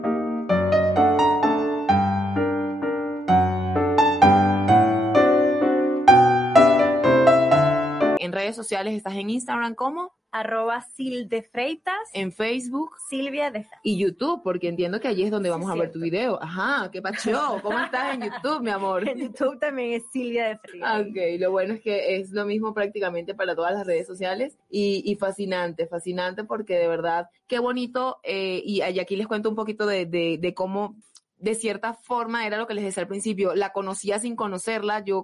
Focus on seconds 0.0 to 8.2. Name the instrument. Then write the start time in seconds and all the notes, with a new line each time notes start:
grand piano
0.04 A#3 D#4 G4
0.49 F#2 D5
0.72 D#5
0.96 A3 D4 A4 F#5
1.19 A#5
1.43 A3 D4 A4 A5
1.89 G2 G5
2.36 D4 A#4
2.82 D4 A#4
3.28 F#2 F#5
3.76 D4 A4
3.98 A5
4.22 G2 B3 D4 G4 G5
4.68 A2 F#5
5.15 C4 D4 F#4 D5
5.61 C4 D4 F#4
6.08 B2 G5
6.55 B3 D4 G4 E5
6.79 D5
7.04 C3 A3 E4 G4 C5
7.27 E5
7.51 D3 E5
8.01 A3 D4 F#4 D5